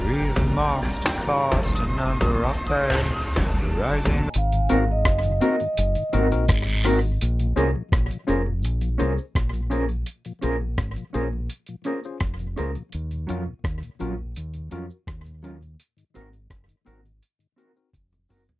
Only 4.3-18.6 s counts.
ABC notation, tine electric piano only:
X:1
M:4/4
L:1/16
Q:1/4=84
K:Bbm
V:1 name="Tine electric piano"
z2 [CEGB] z3 [CEGB] z3 [CEGB] [CEGB] z2 [CEGB] z | z2 [DFAc] z3 [DFAc] z3 [DFAc] z3 [DFAc] z | z2 [DFAc] z3 [DFAc] z3 [DFAc] [DFAc] z2 [DFAc] z | z2 [DFGB] z3 [DFGB] z3 [DFGB] z3 [DFGB] z |
z2 [CEGB] z3 [CEGB] z3 [CEGB] [CEGB] z2 [CEGB] z |]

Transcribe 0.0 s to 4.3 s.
rhythm of the thoughts, the number of days, the rising